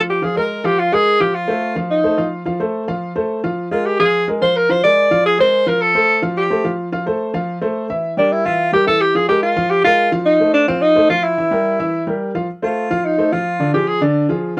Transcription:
Already playing: F3 F4 F5
0.10 G4
0.22 F3 F4 G#4 F5
0.36 G#3 G#4 A#4
0.64 F3 F4 G4 F5
0.79 F4
0.92 G#3 G#4 A#4
1.20 F3 F4 G4 F5
1.35 F4
1.48 A3 A4 C5
1.76 F3 F4 F5
1.90 D#4
2.04 A3 A4 C5
2.18 F3 F4 F5
2.46 F3 F4 F5
2.60 A3 A4 C5
2.88 F3 F4 F5
3.15 A3 A4 C5
3.44 F3 F4 F5
3.71 G#3 F4 G#4 A#4
3.86 G4
3.99 F3 F4 G#4 F5
4.28 G#3 G#4 A#4
4.41 F3 F4 C5 F5
4.56 A#4
4.69 F3 F4 C5 F5
4.83 G#3 G#4 A#4 D5
5.11 F3 F4 F5
5.26 G#4
5.39 G#3 G#4 A#4 C5
5.66 F3 F4 A#4 F5
5.82 A4
5.95 A3 A4 C5
6.22 F3 F4 F5
6.37 G4
6.50 A3 A4 C5
6.64 F3 F4 F5
6.92 F3 F4 F5
7.06 A3 A4 C5
7.34 F3 F4 F5
7.61 A3 A4 C5
7.89 E3 E4 E5
8.17 G3 D4 G4 A#4
8.32 E4
8.45 E3 E4 F4 E5
8.72 G3 G4 A#4
8.86 E3 E4 A4 E5
9.01 G4
9.15 F3 F4 G#4 F5
9.28 G#3 G4 G#4 A#4
9.43 F4
9.56 F3 F4 F5
9.70 G4
9.84 G#3 F4 G#4 A#4
10.12 F3 F4 F5
10.25 D#4
10.40 A3 A4 C5
10.54 D4
10.68 F3 C4 F4 F5
10.81 D#4
10.96 A3 A4 C5
11.09 F3 F4 F5
11.23 E4
11.37 E3 E4 E5
11.51 G3 G4 A#4
11.79 E3 E4 E5
12.07 G3 G4 A#4
12.35 F3 F4 F5
12.62 A3 F4 A4 C5
12.90 F3 F4 F5
13.05 D#4
13.18 A3 A4 C5
13.32 F3 F4 F5
13.60 D3 D4 D5
13.74 F3 F4 G4 G#4
13.88 G#4
14.01 D3 D4 D5
14.29 F3 F4 G#4

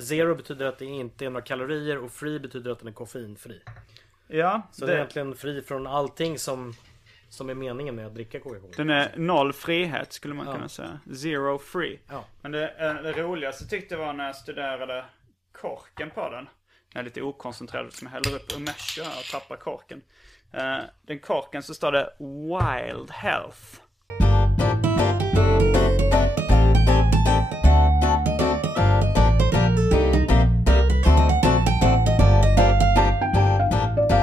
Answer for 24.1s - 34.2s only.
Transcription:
24.20 G1 D3 F3 A#3 D4 G4
24.58 A1 D3 F3 A#3 D4 G4
24.84 E4
24.96 G1 D3 F3 A#3 D4 F4 G4
25.20 G4
25.33 F#1 C3 F#3 A3 D4 F#4 A4
25.60 A#4
25.74 C3 F#3 A3 D4 F#4 C5
25.99 C#5
26.11 C3 F#3 A3 D4 F#4 D5
26.37 D#5
26.48 A1 D#3 G3 C4 G4 A4 F5
26.75 G5
26.87 D#3 G3 C4 G4 A4 G#5
27.12 A5
27.25 D#3 G3 C4 G4 A4 G5
27.51 D#5
27.63 D2 D3 A3 C4 F#4 A4 F#5
28.01 D3 A3 C4 F#4 A4
28.26 D#5
28.39 D3 A3 C4 F#4 A4 D5
28.63 D#5
28.76 G1 D3 F3 A#3 D4 G4 F5
29.01 D#5
29.15 A1 D3 F3 A#3 D4 G4 D5
29.40 C5
29.52 A#1 D3 F3 A#3 D4 G4 A#4
29.77 A4
29.91 C2 C3 G3 A#3 D#4 G4
30.13 D#4
30.28 A#1 C3 G3 A#3 D#4 G4
30.66 C2 C3 G3 A#3 D#4 G4 A#4
30.90 B4
31.03 D2 D3 A3 C4 F#4 A4 C5
31.17 D#5
31.29 F#5
31.43 A#1 D3 A3 C4 F#4 A4 A5
31.66 G5
31.81 A1 D3 A3 C4 F#4 A4 F#5
32.06 D#5
32.19 G1 D3 F3 A#3 D4 G4 D5
32.43 D#5
32.57 D3 F3 A#3 D4 G4 F5
32.80 F5
32.96 D3 F3 A#3 D4 G4 A5
33.21 G5
33.33 G1 D3 F3 A#3 D4 G4 G5
33.60 F5
33.71 A1 D3 F3 A#3 D4 G4
33.97 D5
34.09 G1 D3 F3 A#3 D4 G4 F5

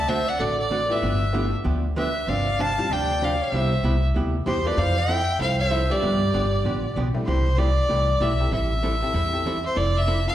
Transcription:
Already playing: D2 A5
0.08 D3 A3 C4 F#4 A4 C5 E5
0.28 D5 F#5
0.39 A1 D3 A3 C4 F#4 A4 D5
0.58 A4 D5
0.71 D3 A3 C4 F#4 A4
0.89 A3 B3 E4 F4 G4 B4 E5
1.02 G1 D3 F3 B3 D4 G4
1.33 D3 F3 A3 B3 D4 E4 F4 G4
1.64 D2 D3 F3 B3 D4 G4
1.96 D3 F3 B3 D4 G4 B4 E5
2.27 G1 C3 F3 C4 D4 G4 D5 F5
2.59 C3 F3 C4 D4 G4 F5 A5
2.78 G3 C4 D4 F4 G4
2.89 D2 C3 F3 C4 D4 G4 D5 G5
3.22 C3 F3 C4 D4 G4 D5 F5
3.43 C5 E5
3.52 C2 C3 G3 B3 E4 G4
3.83 C2 C3 G3 B3 E4 G4
4.14 D2 C3 G3 B3 E4 G4
4.46 E2 C3 G3 B3 E4 G4 C5
4.65 A3 C4 E4 F4 A4 B4 D5
4.77 F2 F3 C4 E4 A4 C5 F5
4.98 E5 G5
5.08 F3 C4 E4 A4
5.39 C2 F3 C4 E4 A4 C5 F5
5.60 C5 E5
5.70 F3 C4 E4 A4
5.90 G3 B3 D4 F4 G4 D5
6.02 G2 D3 F3 B3 D4 G4
6.33 G1 D3 F3 B3 D4 G4
6.64 A1 D3 F3 B3 D4 G4
6.96 B1 D3 F3 B3 D4 G4
7.14 G3 A3 C4 E4 G4
7.26 C2 C3 E3 A3 E4 G4 C5
7.57 C3 E3 A3 E4 G4 D5
7.89 C2 C3 E3 A3 E4 G4
8.20 B1 C3 E3 A3 E4 G4 E5
8.40 C4 E4 G4 A4
8.52 A1 E3 G3 C4 E4 A4 E5
8.83 E3 G3 C4 E4 A4
9.02 C4 E4 G4 A4
9.14 E2 E3 G3 C4 E4 A4
9.33 C4 E4 G4 A4
9.46 E3 G3 C4 E4 A4
9.66 C5
9.75 F1 F3 C4 E4 A4 D5
9.97 E5
10.07 F3 C4 E4 A4
10.27 C4 E4 F4 A4 F5

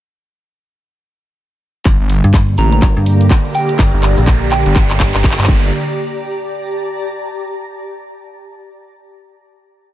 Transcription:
1.85 G1 D3 A#3 G4, kick, clap, closed hi-hat, riser, cabasa
1.98 G1 D5, cabasa
2.09 open hi-hat, cabasa
2.24 G2, closed hi-hat, cabasa
2.30 A#5
2.34 kick, clap, closed hi-hat, cabasa
2.48 cabasa
2.57 A1 A#5, open hi-hat, cabasa
2.72 A#5, closed hi-hat, cabasa
2.82 G1, kick, clap, closed hi-hat, cabasa
2.97 G2, cabasa
3.06 open hi-hat, cabasa
3.21 closed hi-hat, cabasa
3.30 kick, clap, closed hi-hat, cabasa
3.44 cabasa
3.54 G5, open hi-hat, cabasa
3.69 closed hi-hat, cabasa
3.79 G1, kick, clap, closed hi-hat, cabasa
3.93 G1, cabasa
4.03 clap, open hi-hat, cabasa
4.17 A#1, closed hi-hat, cabasa
4.27 kick, clap, closed hi-hat, cabasa
4.42 cabasa
4.51 G5, clap, open hi-hat, cabasa
4.66 G1, closed hi-hat, cabasa
4.75 kick, clap, closed hi-hat, cabasa
4.90 clap, cabasa
5.00 kick, clap, open hi-hat, cabasa
5.14 G1, clap, closed hi-hat, cabasa
5.24 kick, clap, closed hi-hat, cabasa
5.31 clap
5.39 G2, clap, cabasa
5.44 clap
5.48 G1 D3 A#3 G4, kick, crash, cabasa
5.57 D5
5.63 cabasa
5.89 A5
5.95 A#5

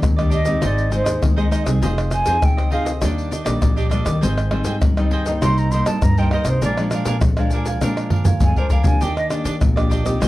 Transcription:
0.02 D#2 A#2, pandeiro, tamborim, shaker, surdo
0.16 G3 A#3 D4 G4 D5 D#5, pandeiro, tamborim, shaker
0.30 D4 G4 D5 D#5, pandeiro, shaker
0.45 G#3 C4 D#4 G4 D5 D#5, pandeiro, shaker
0.61 G#1 G#2 D#4 G#4 C5 D#5, pandeiro, tamborim, shaker, surdo
0.66 D5
0.78 pandeiro, shaker
0.90 G#3 C4 D#4 G#4 C5 D#5, pandeiro, shaker
0.95 C5
1.04 D#2 G#4 C5 D#5, pandeiro, tamborim, shaker
1.22 D#2 D#3, pandeiro, tamborim, shaker, surdo
1.36 G#3 C4 D#4 G#4 C5 D#5, pandeiro, shaker
1.51 D#4 G#4 C5 D#5, pandeiro, tamborim, shaker
1.64 C2 C4 D#4 G#4 C5 D#5, pandeiro, tamborim, shaker
1.82 F1 F3 F4 G#4 C5 D#5, pandeiro, shaker, surdo
1.98 pandeiro, tamborim, shaker
2.10 F4 G#4 C5 D#5 G#5, pandeiro, tamborim, shaker
2.26 F2 C4 D#4 F4 G#4 C5 D#5, pandeiro, shaker
2.42 D2 C3 G5, pandeiro, tamborim, shaker, surdo
2.57 G#4 C5 D#5, pandeiro, tamborim, shaker
2.70 C4 D#4 F4 G#4 C5 D#5 F5, pandeiro
2.85 G#4 C5 D#5, pandeiro, shaker
3.01 D#2 D#3 G3 A#3 D4 G4 D5 D#5, pandeiro, tamborim, shaker, surdo
3.18 pandeiro, shaker
3.31 D4 G4 D5 D#5, pandeiro, shaker
3.44 A#1 G3 A#3 D4 G4 D5 D#5, pandeiro, tamborim, shaker
3.62 A#1 A#2, pandeiro, tamborim, shaker, surdo
3.76 D4 G4 D5 D#5, pandeiro, shaker
3.89 G3 A#3 D4 G4 D5 D#5, pandeiro, tamborim, shaker
4.04 D#3 G4 D5 D#5, pandeiro, tamborim, shaker
4.21 G#1 G#2 G3 C4 D#4 G#4 C5 D#5 G5, pandeiro, shaker, surdo
4.38 pandeiro, tamborim, shaker
4.51 G3 C4 D#4 G#4 C5 D#5 G5, pandeiro, tamborim
4.65 G#2 G#4 C5 D#5 G5, pandeiro, shaker
4.82 G2 D#3, pandeiro, tamborim, shaker, surdo
4.97 G3 C4 D#4 C5 D#5 G5, pandeiro, tamborim, shaker
5.11 G#4 C5 D#5 G5, pandeiro
5.26 G3 A#3 D#4 C5 D#5 G5, pandeiro, shaker
5.42 C2 C3 D#4 A#4 C5 D#5 C6, pandeiro, tamborim, shaker, surdo
5.58 A#5, pandeiro, shaker
5.71 G3 A#3 D#4 A#4 C5 D#5 C6, pandeiro, shaker
5.86 G2 A#4 C5 D#5 A5, pandeiro, tamborim, shaker
6.02 G2 A#5, pandeiro, tamborim, shaker, surdo
6.18 G3 A#3 D#4 A#4 C5 D#5 G5, pandeiro, shaker
6.31 D#4 A#4 C5 D#5, pandeiro, tamborim
6.45 C3 C5 D#5, pandeiro, tamborim, shaker
6.49 A#4 C5
6.62 A#1 A#2 F3 G#3 D4 A#4 D5 F5 G#5, pandeiro, shaker, surdo
6.77 F3 G#3 D4, pandeiro, tamborim, shaker
6.91 F3 G#3 D4 A#4 F5 G#5, pandeiro, tamborim, shaker
7.05 A#2 D4 A#4 F5 G#5, pandeiro, shaker
7.21 A#1 F2, pandeiro, tamborim, shaker, surdo
7.37 F3 G#3 D4 A#4 F5 G#5, pandeiro, tamborim, shaker
7.50 D4 A#4 F5, pandeiro, shaker
7.55 G#5
7.66 A#4 F5 G#5, pandeiro, shaker
7.81 A#2 F3 G#3 D4 A#4 F5 G#5, pandeiro, tamborim, shaker, surdo
7.97 pandeiro, tamborim, shaker
8.10 D4 A#4 F5 G#5, surdo, pandeiro
8.25 F2 A#4 F5 G#5, surdo, pandeiro, shaker
8.40 F2 F3 G#3 D4 G#5, surdo, pandeiro, shaker
8.56 D4 A#4 C5 F5 G#5, pandeiro, shaker, surdo
8.70 D4 A#4 F5 G#5, pandeiro, shaker, surdo
8.83 D2 A#3 D4 G4 A#4 F5 G#5, pandeiro, shaker, surdo
9.01 D#2 D#3 D4 G4 D5 D#5 G5, pandeiro, shaker, surdo
9.17 D#5, pandeiro, tamborim, shaker
9.30 A#3 D4 G4 D5 D#5, pandeiro, tamborim, shaker
9.44 D#3 D4 G4 D5 D#5, pandeiro, shaker
9.61 A#1 A#2, pandeiro, tamborim, shaker, surdo
9.76 A#3 D4 G4 D5 D#5, pandeiro, tamborim, shaker
9.89 D4 G4 D5 D#5, pandeiro, shaker
10.05 C4 D#4 G4 D5 D#5, pandeiro, shaker
10.20 G#1 G#3 G#4 C5 D#5 G5, pandeiro, tamborim, shaker, surdo

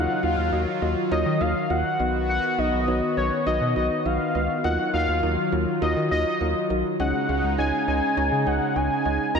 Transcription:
Already playing: D#3 F#3 D#4 F4 F#4 A#4 D#5 F#5
0.23 D#2 D#4 F4 F#4 A#4 F5
0.38 D#2
0.52 D#2 D#4 F4 F#4 A#4 D#5
0.82 D#2 D#4 F4 F#4 A#4 D#5
1.11 D#2 D#4 F4 F#4 A#4 C#5 D#5
1.26 D#3
1.41 D#2 D#4 F4 F#4 A#4 F5
1.70 D#2 D#4 F4 F#4 A#4 D#5 F#5
1.99 B1 B3 D#4 F#4 B4 D#5
2.29 F#5
2.58 B1 B3 D#4 F#4 B4 D#5
2.73 B1
2.88 B1 B3 D#4 F#4 B4 C#5
3.17 B1 B3 D#4 F#4 B4 C#5 D#5
3.46 B1 B3 D#4 F#4 B4 D#5
3.61 B2
3.76 B1 B3 D#4 F#4 B4 D#5
4.05 B1 B3 D#4 F#4 B4 D#5 F5
4.35 C#2 B3 D#4 F#4 B4 D#5
4.64 D#2 F#3 D#4 F4 F#4 A#4 D#5 F#5
4.94 D#2 D#4 F4 F#4 A#4 D#5 F5
5.08 D#2
5.23 D#2 D#4 F4 F#4 A#4 D#5
5.52 D#2 D#4 F4 F#4 A#4 C#5
5.82 D#2 D#4 F4 F#4 A#4 D#5
5.96 D#3
6.11 D#2 D#4 F4 F#4 A#4 D#5
6.41 D#2 D#4 F4 F#4 A#4 D#5
6.70 B1 D#4 F4 F#4 A#4 D#5
6.99 C#2 C#3 G#3 C#4 D#4 G#4 C#5 D#5 F#5
7.29 C#2 C#4 D#4 G#4 C#5 F5
7.44 C#2
7.58 C#2 C#4 D#4 G#4 C#5 D#5 G#5
7.88 C#2 C#4 D#4 G#4 C#5 D#5 G#5
8.17 C#2 C#4 D#4 G#4 C#5 D#5
8.32 C#3
8.47 C#2 C#4 D#4 G#4 C#5 D#5 F#5
8.76 C#2 C#4 D#4 G#4 C#5 D#5 G#5
9.05 C#2 C#4 D#4 G#4 C#5 D#5
9.35 D#2 D#3 F#3 D#4 F4 F#4 A#4 D#5 A#5

